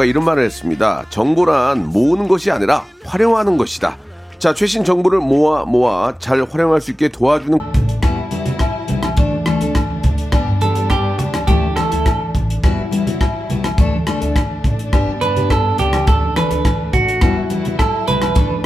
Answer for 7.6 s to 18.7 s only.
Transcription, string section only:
Already playing: E3 A3 D4
8.03 F#3 G3 E4
9.18 E3 A3 D4
10.32 G3 B3
11.47 E3 A3
12.62 F#3 G3 E4
13.78 E3 A3 D4
14.93 G3 B3
16.07 E3 A3
17.22 F#3 G3 E4
18.36 E3 A3 D4

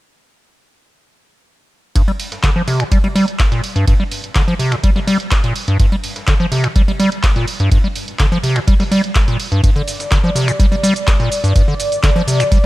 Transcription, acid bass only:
1.95 G2
2.08 G3
2.43 D3
2.56 F3
2.68 C3
2.80 A#2
2.92 G3
3.04 G3
3.15 G3
3.52 A#2
3.76 G2
4.00 G3
4.36 D3
4.48 F3
4.59 C3
4.72 A#2
4.83 G3
4.96 G3
5.07 G3
5.44 A#2
5.68 G2
5.80 G2
5.92 G3
6.28 D3
6.40 F3
6.52 C3
6.64 A#2
6.76 G3
6.88 G3
7.00 G3
7.36 A#2
7.60 G2
7.84 G3
8.20 D3
8.32 F3
8.43 C3
8.56 A#2
8.68 G3
8.80 G3
8.92 G3
9.28 A#2
9.52 G2
9.63 G2
9.76 D3
10.11 D3
10.24 F3
10.35 C3
10.48 A#2
10.59 G3
10.72 G3
10.83 G3
11.20 A#2
11.44 G2
11.55 G2
11.68 D3
12.03 D3
12.16 F3
12.28 C3
12.40 A#2
12.51 G3

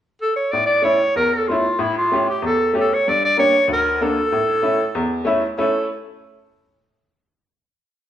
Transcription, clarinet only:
0.22 A4
0.36 C#5
0.52 D5
0.66 D5
0.84 C#5
1.16 A#4
1.33 A4
1.48 F4
1.82 E4
1.98 F4
2.30 G4
2.46 A4
2.80 A4
2.94 C#5
3.09 D5
3.25 D5
3.39 C#5
3.73 A#4
4.03 A4
5.60 A4

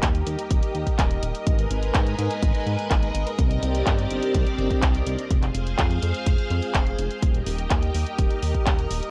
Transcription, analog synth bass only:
0.03 D#2
0.27 D#2
0.51 D#1
0.75 D#2
0.99 D#1
1.23 D#1
1.47 G#1
1.71 G#1
1.95 G#2
2.19 G#2
2.43 G#1
2.67 G#2
2.91 G#1
3.15 G#1
3.39 C2
3.63 C2
3.87 G1
4.11 G1
4.35 C2
4.59 G1
4.83 C2
5.07 C2
5.31 F1
5.55 F1
5.79 F2
6.02 F2
6.27 F1
6.50 F2
6.75 F1
6.99 F1
7.23 D#1
7.47 D#1
7.71 D#2
7.95 D#2
8.19 D#1
8.43 D#2
8.67 D#1
8.91 D#1

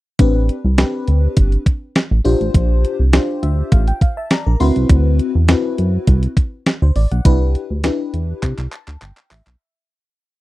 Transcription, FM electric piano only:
0.19 C4 D4 G4 B4
0.78 C4 D4 G4 B4
2.25 D4 F4 G4 C5
3.13 D4 F4 G4 C5
3.43 E5
3.72 F5
3.88 G5
4.01 F5
4.17 E5 A5
4.31 D5 A#5
4.46 A#4
4.60 C4 E4 F#4 B4 C6
5.48 C4 E4 F#4 B4
6.82 C5
6.96 D5
7.12 F#5
7.25 D4 E4 G4 B4
7.84 D4 E4 G4 B4
8.72 A5
9.01 G5
9.31 E5

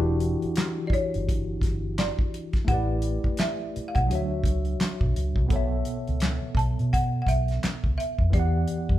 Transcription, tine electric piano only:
Already playing: E3 D4 E4 F#4 G4
2.65 A3 E4
2.70 G4 B4
2.74 D5
4.06 F#3 D4
4.11 F#4 C#5
4.15 E5
5.46 B2 B3
5.51 A4 C#5
5.56 E5
8.30 E3 B3
8.35 G4 D5
8.39 F#5

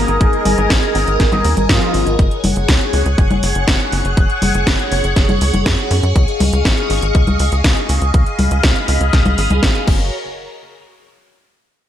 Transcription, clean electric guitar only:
0.08 B3 D#4 G#4 A#4
0.20 B3 D#4 G#4 A#4
0.57 B3 D#4 G#4 B4
0.95 B3 D#4 G#4 A#4
1.32 B3 D#4 G#4 A#4
1.69 B3 D#4 G#4 A#4
1.81 B3 D#4 G#4 A#4

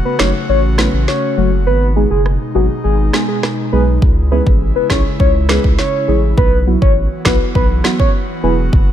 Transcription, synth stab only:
0.20 F#3 A3 C#4 D#4
0.79 F#3 A3 C#4 E4
1.37 F#3 A3 C#4 F#4
1.96 G#3 B3 D#4 G#4
2.55 G#3 B3 D#4 G#4
3.14 G#3 B3 D#4 G#4
3.73 G#3 B3 D#4 G#4
4.31 G#3 C#4 E4 G#4
4.90 G#3 C#4 E4 G#4
5.49 G#3 C#4 E4 G#4
6.08 G#3 C#4 E4 G#4
6.67 F#3 B3 E4 F#4
7.26 F#3 B3 E4 F#4
7.84 F#3 B3 E4 F#4
8.43 F#3 B3 E4 G#4

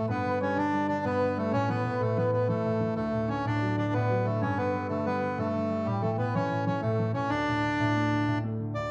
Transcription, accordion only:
0.09 B3
0.42 C#4
0.58 D4
0.88 D4
1.05 B3
1.38 A3
1.52 C#4
1.69 B3
2.01 A3
2.17 B3
2.32 B3
2.48 A3
2.96 A3
3.29 C#4
3.46 D4
3.78 D4
3.93 B3
4.25 A3
4.41 C#4
4.57 B3
4.89 A3
5.06 B3
5.38 A3
5.86 G3
6.02 A3
6.18 B3
6.35 C#4
6.66 C#4
6.82 A3
7.14 C#4
7.30 D4
8.75 D5

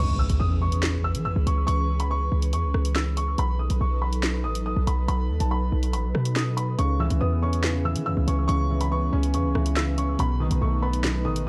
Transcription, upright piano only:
Already playing: C#6
0.19 E6
0.40 D#6
0.62 C#6
1.04 E6
1.25 E6
1.47 C#6
1.67 C#6
2.00 B5
2.11 C#6
2.53 C#6
2.96 E6
3.17 C#6
3.39 B5
3.59 D#6
3.81 C#6
4.02 B5
4.44 D#6
4.66 D#6
4.87 B5
5.08 B5
5.40 A5
5.51 B5
5.93 B5
6.36 D#6
6.57 B5
6.78 C#6
7.00 E6
7.21 D#6
7.42 C#6
7.85 E6
8.06 E6
8.28 C#6
8.48 C#6
8.81 B5
8.92 C#6
9.34 C#6
9.77 E6
9.98 C#6
10.20 B5
10.40 D#6
10.62 C#6
10.82 B5
11.25 D#6

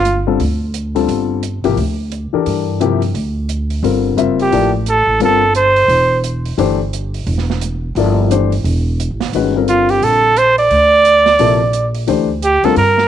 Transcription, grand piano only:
0.27 D3 G3 C4 F4 A4
0.95 D3 G3 C4 F4 A4
1.64 C3 F3 A#3 E4 G4
2.33 E3 D4 G4 A4 A#4
2.81 C3 F3 A#3 E4 G4
3.83 D3 G3 C4 F4 A#4
4.17 G3 C4 F4 A#4 E5
4.52 F3 A#3 E4 A4 D5
5.21 D3 G3 C4 F4 A#4
6.58 E3 A3 D4 G4 C5
7.97 F3 A#3 E4 A4 D5
8.30 E3 A3 D4 G4 C5
9.34 D#3 G#3 C#4 F#4 B4
9.56 D3 G3 C4 F4 A#4
11.39 C3 F3 A#3 E4 A4
12.07 E3 A3 D4 G4 C5
12.64 D3 G3 C4 F4 A#4

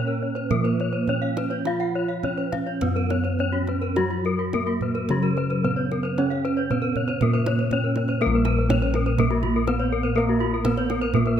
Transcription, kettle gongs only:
Already playing: A#4
0.51 F3
1.10 B3
1.67 F4
2.25 B3
2.82 F#2
3.39 B3
3.97 F#4
4.53 B3
5.10 C#3
5.65 B3
6.18 C#4
6.71 B3
7.22 A#2
7.72 B3
8.22 A#4
8.26 A#1
8.71 B3
9.68 B3
10.17 A#4
10.66 B3
11.14 A#2

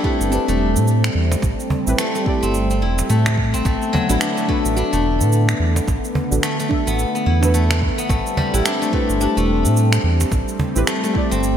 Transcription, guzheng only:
Already playing: G3 B3 D4 E4
0.04 A3
0.32 D4
0.48 A3
1.98 A3
2.15 A3
2.43 C4
2.71 C4
2.82 E4
3.10 A3
3.54 C4
3.65 A3
3.93 F#3
4.09 E4
4.21 D4
4.37 A3
4.49 A3
4.76 D4
4.93 A3
6.43 A3
6.59 A3
6.87 B3
7.15 B3
7.26 E4
7.54 A3
7.98 B3
8.09 A3
8.37 G3
8.54 E4
8.65 D4
8.82 A3
8.93 A3
9.21 D4
9.37 A3
10.87 A3
11.04 A3
11.31 C4

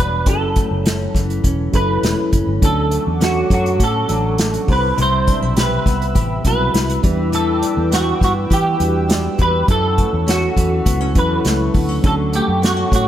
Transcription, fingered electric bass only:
Already playing: E1
0.26 F#1
0.71 F#1
1.14 F#1
1.44 E1
1.74 F#1
2.03 E1
2.33 F#1
2.47 G1
2.62 D2
3.07 E2
3.50 F#2
3.80 A2
4.10 A1
4.68 C2
4.98 C2
5.42 B1
5.86 C2
6.15 A1
6.45 B1
6.74 C2
7.04 E2
7.77 E2
8.22 G2
8.51 E3
8.80 E2
9.39 E2
9.68 F#2
10.13 E2
10.57 E2
10.86 C#2
11.16 E2
11.45 C#2
11.75 D2
12.04 D2
12.48 F#2
12.92 A2

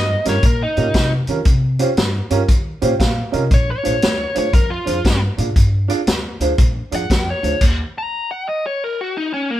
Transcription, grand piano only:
0.25 C#4 F4 G4 A#4
0.77 C#4 F4 G4 A#4
1.29 C#4 F4 G4 A#4
1.79 C#4 F4 G4 C5
2.31 C#4 F4 G4 A#4
2.82 C#4 F4 G4 C5 G5
2.99 F5
3.32 C#4 F4 G4 A#4 D#5
3.83 D4 F4 G#4 C5
4.35 D4 F4 G#4 C5
4.85 D4 F4 G#4 C5
5.37 D4 F4 G#4 D5
5.88 D4 F4 G#4 D5
6.41 D4 F4 G#4 C5
6.91 D4 F4 G#4 D5
7.43 D4 F4 G#4 C5

